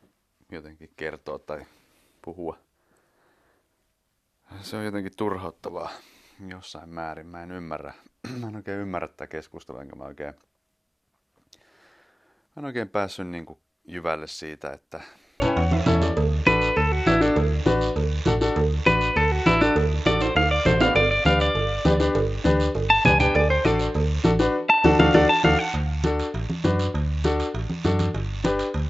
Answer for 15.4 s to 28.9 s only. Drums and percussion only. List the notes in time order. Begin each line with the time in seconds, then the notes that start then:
15.42 low conga, high timbale, short guiro
15.57 high conga, high timbale, long guiro
15.71 high conga, high timbale
15.86 high conga, low conga, low timbale, short guiro
16.01 high conga, low timbale, short guiro
16.17 cowbell, high conga, long guiro
16.46 high conga, short guiro
16.62 short guiro
16.76 cowbell, high conga, long guiro
17.06 high conga, low timbale, short guiro
17.22 short guiro
17.36 cowbell, high conga, long guiro
17.66 high conga, short guiro
17.81 short guiro
17.96 cowbell, high conga, long guiro
18.26 high conga, low conga, short guiro
18.41 short guiro
18.56 cowbell, high conga, long guiro
18.86 high conga, short guiro
19.01 short guiro
19.16 cowbell, high conga, long guiro
19.46 high conga, short guiro
19.61 short guiro
19.76 cowbell, high conga, long guiro
20.06 high conga, high timbale, short guiro
20.21 high timbale, short guiro
20.36 cowbell, high conga, high timbale, long guiro
20.65 high conga, low conga, low timbale, short guiro
20.80 low timbale, short guiro
20.96 cowbell, high conga, long guiro
21.25 high conga, short guiro
21.40 short guiro
21.55 cowbell, high conga, long guiro
21.85 high conga, low timbale, short guiro
22.00 short guiro
22.15 cowbell, high conga, long guiro
22.45 high conga, short guiro
22.60 short guiro
22.75 cowbell, high conga, long guiro
23.05 high conga, low conga, low timbale, short guiro
23.20 low conga, short guiro
23.35 cowbell, high conga, long guiro
23.65 high conga, short guiro
23.79 short guiro
23.94 cowbell, high conga, long guiro
24.24 high conga, short guiro
24.39 short guiro
24.84 high conga, high timbale, long guiro
24.99 high conga, high timbale, long guiro
25.14 high conga, high timbale, long guiro
25.44 high conga, high timbale, long guiro
25.74 high conga, high timbale, long guiro
26.04 high conga, high timbale, short guiro
26.19 high timbale, short guiro
26.34 high conga, high timbale, long guiro
26.50 high conga
26.64 high conga, high timbale, short guiro
26.79 high timbale, short guiro
26.95 high conga, high timbale, long guiro
27.24 high conga, high timbale, short guiro
27.40 high timbale, short guiro
27.55 high conga, high timbale, long guiro
27.70 high conga
27.84 high conga, high timbale, short guiro
27.99 high conga, high timbale, short guiro
28.14 high conga, high timbale, long guiro
28.44 high conga, high timbale, short guiro
28.59 high timbale, short guiro
28.74 high conga, high timbale, long guiro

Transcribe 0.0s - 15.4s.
jotenkin kertoa tai puhua. Se on jotenkin turhauttavaa jossain määrin. Mä en ymmärrä, mä en oikein ymmärrä tätä keskustelua, enkä mä oikein, mä en oikein päässyt niin kuin jyvälle siitä, että